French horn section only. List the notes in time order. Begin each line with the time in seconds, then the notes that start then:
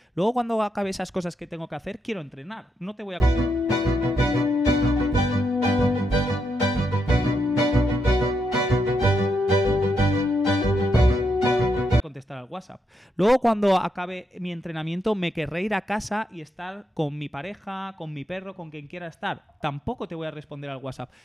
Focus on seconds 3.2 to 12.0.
3.20 E4
4.17 D4
5.14 B3
6.13 B3
7.09 D4
8.06 F#4
9.02 G4
9.99 D4
10.63 G4
10.96 F#4
11.92 E4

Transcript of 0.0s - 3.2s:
Luego cuando acabe esas cosas que tengo que hacer, quiero entrenar, no te voy a